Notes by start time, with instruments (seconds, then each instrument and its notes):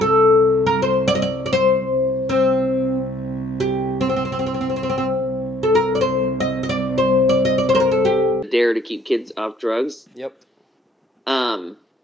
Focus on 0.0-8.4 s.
Already playing: cello C2
0.01 oud A4
0.66 oud A#4
0.82 oud C5
1.08 oud D5
1.15 oud D#5
1.22 oud D5
1.46 oud D5
1.53 oud C5
1.89 cello C2
2.29 oud C4
3.60 oud G4
4.01 oud C4
4.09 oud C4
4.16 oud C4
4.25 oud C4
4.32 oud C4
4.39 oud C4
4.46 oud C4
4.54 oud C4
4.61 oud C4
4.69 oud C4
4.76 oud C4
4.83 oud C4
4.90 oud C4
4.98 oud C4
5.26 cello C2
5.63 oud A4
5.75 oud A#4
5.95 oud D5
6.01 oud C5
6.40 oud D#5
6.63 oud D#5
6.69 oud D5
6.98 oud C5
7.29 oud D5
7.45 oud D#5
7.58 oud D5
7.69 oud C5
7.75 oud A#4 C5
7.80 oud A#4
7.91 oud A4
8.05 oud G4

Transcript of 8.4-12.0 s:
Dare to keep kids off drugs. Yep. Um,